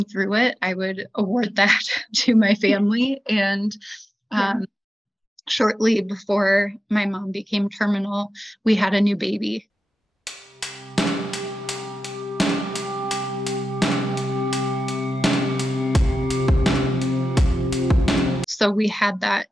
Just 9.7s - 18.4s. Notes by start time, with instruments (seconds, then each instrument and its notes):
10.27 analog synth pad C4 G4 G5, synth drone G4, closed hi-hat
10.62 closed hi-hat
10.98 snare, closed hi-hat
11.07 closed hi-hat
11.33 closed hi-hat
11.69 closed hi-hat
12.04 closed hi-hat
12.40 snare, closed hi-hat
12.49 closed hi-hat
12.76 closed hi-hat
13.11 closed hi-hat
13.47 closed hi-hat
13.82 snare, closed hi-hat
13.92 closed hi-hat
14.17 closed hi-hat
14.53 closed hi-hat
14.88 closed hi-hat
15.24 snare, closed hi-hat
15.33 closed hi-hat
15.59 closed hi-hat
15.95 analog synth pad F4 C5, kick, closed hi-hat
16.30 closed hi-hat
16.48 kick
16.66 snare, closed hi-hat
16.75 closed hi-hat
17.02 closed hi-hat
17.37 kick, closed hi-hat
17.72 closed hi-hat
17.90 kick
18.08 snare, closed hi-hat
18.18 closed hi-hat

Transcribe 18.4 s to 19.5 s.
So we had that